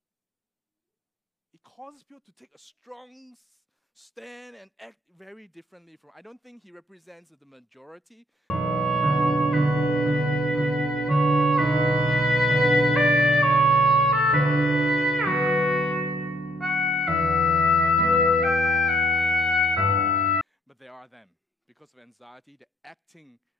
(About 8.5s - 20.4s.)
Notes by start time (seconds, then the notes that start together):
Already playing: F#4 C#5
8.50 B1
9.02 D3 B3 F#4
9.53 D3 B3 F#4 B4
10.06 D3 B3 F#4
10.55 D3 B3
10.60 F#4
11.09 D3 B3 F#4 C#5
11.58 B1 B4
12.49 D3 B3 F#4
12.96 D5
13.42 C#5
14.13 A4
14.33 D2 B4
15.25 F#3 B3 F#4
16.62 F#5
17.07 E2 E5
17.97 G3 B3 B4
18.44 G5
18.89 F#5
19.76 G2 E5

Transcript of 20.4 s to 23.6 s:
but there are them. Because of anxiety, they're acting